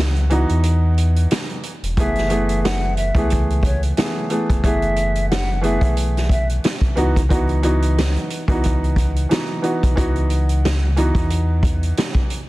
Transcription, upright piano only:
Already playing: E3 B3 D#4 F#4
0.30 E3 B3 D#4 F#4
1.97 E3 A3 B3 G#4
2.29 E3 A3 B3 G#4
3.15 E3 A3 B3 G#4
3.97 E3 A3 B3 G#4
4.29 E3 A3 B3 G#4
4.63 E3 A3 B3 G#4
5.61 E3 A3 B3 G#4
6.95 E3 B3 D#4 F#4
7.29 E3 B3 D#4 F#4
7.63 E3 B3 D#4 F#4
8.48 E3 B3 D#4 F#4
9.29 E3 B3 D#4 F#4
9.62 E3 B3 D#4 F#4
9.96 E3 B3 D#4 F#4
10.96 E3 B3 D#4 F#4

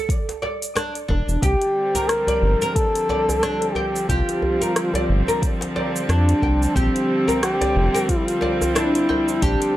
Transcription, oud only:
0.42 D5
0.76 D4
1.08 D4
1.43 G4
1.95 A#4
2.28 D5
2.62 A#4
3.10 D5
3.43 D4
3.76 G5
4.09 G4
4.61 A#4
4.95 D5
5.28 A#4
5.76 D5
6.09 D4
6.43 G5
6.76 G4
7.28 A#4
7.61 D5
7.94 A#4
8.42 D5
8.75 D4
9.09 G5
9.42 G4

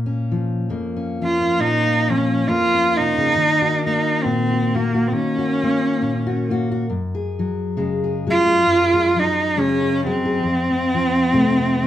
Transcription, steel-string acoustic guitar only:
Already playing: A#2
0.06 C#4
0.32 F3
0.69 F2 A#3
0.96 C#4
1.21 F3 C#4
1.41 C#4
1.59 A#2
1.87 C#4
2.09 F3
2.48 F2 A#3
2.74 C#4
2.99 C3
3.17 C#3
3.36 D#3
3.62 F#4
3.86 A#3
4.25 A#2
4.50 F#4
4.74 A#3 F#4
4.94 F#4
5.12 D#3
5.38 F#4
5.63 A#3
6.01 A#2 C#4
6.27 F#4
6.50 A#3 F#4
6.71 F#4
6.90 F#2
7.15 G#4
7.39 F#3
7.77 C#3 G#3
8.04 G#4
8.26 F#3 G#3
8.47 G#3
8.66 F#2
8.94 G#3
9.16 F#3
9.57 C#3 G#3
9.82 G#4
10.06 F#3 G#4
10.25 G#4
10.43 F2
10.70 C4
10.94 F3
11.33 C3 A3
11.59 C4
11.83 F3 A4

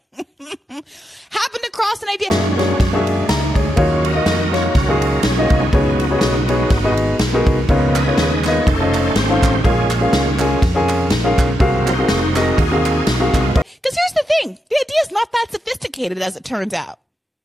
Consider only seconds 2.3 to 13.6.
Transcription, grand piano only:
Already playing: A#2 A#3 D4 F#4 G#4 E5
2.57 A#3 D4 F#4 G#4 C#5
2.93 A#3 D4 F#4 G#4 E5
3.29 E5 A#5
3.56 G#4 C#5
3.76 D#3 A#3 D#4 F4 F#4 C#5
4.15 A#3 D#4 F4 F#4 D#5
4.51 A#3 D#4 F4 F#4 C#5
4.88 A#3 D#4 F4 F#4 G#4
5.37 A#3 D#4 F4 F#4 D#5
5.73 C#3 B3 D#4 F#4 G#4 C#5
6.10 B3 D#4 F#4 G#4 C#5
6.48 B3 D#4 F#4 G#4 C#5
6.84 B3 D#4 F#4 G#4 D#5
7.33 B3 D#4 F#4 G#4 A#4
7.69 C#3 B3 D#4 F4 A#4 C#5
8.06 B3 D#4 F4 A#4 C#5
8.46 B3 D#4 F4 A#4 D#5
8.80 C#4 F4 A4 C5 D#5
9.29 C#4 F4 A4 C5 F5
9.64 A#2 C#4 F4 G#4 A#4 F5
10.01 C#4 F4 G#4 A#4 F5
10.39 C#4 F4 G#4 A#4 G#5
10.75 C#4 F4 G#4 A#4 G#5
11.24 C#4 F4 G#4 A#4 F5
11.59 C3 C4 F#4 G#4 A#4 F5
11.98 C4 F#4 G#4 A#4 F5
12.36 C4 F#4 G#4 A#4 D#5
12.71 C4 F#4 G#4 A#4 F5
13.20 C4 F#4 G#4 A#4 F5
13.55 C#3 C#4 F4 A#4 B4 D#5

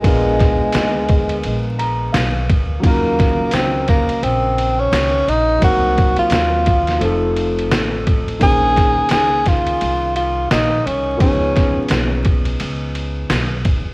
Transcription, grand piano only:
0.00 G#3 B3 D4
0.05 F4 A#4
1.79 A#5
2.12 F5
2.80 C#3 F#3 D#4
2.85 F4 A#4
5.59 F#3 A#3 C4
5.63 D#4 A#4
6.98 F3 A3 C4
7.03 D#4 A4
8.39 D#3 A#3 C#4 C5
8.45 G#4
11.17 F3 B3 C#4
11.22 D#4 G#4

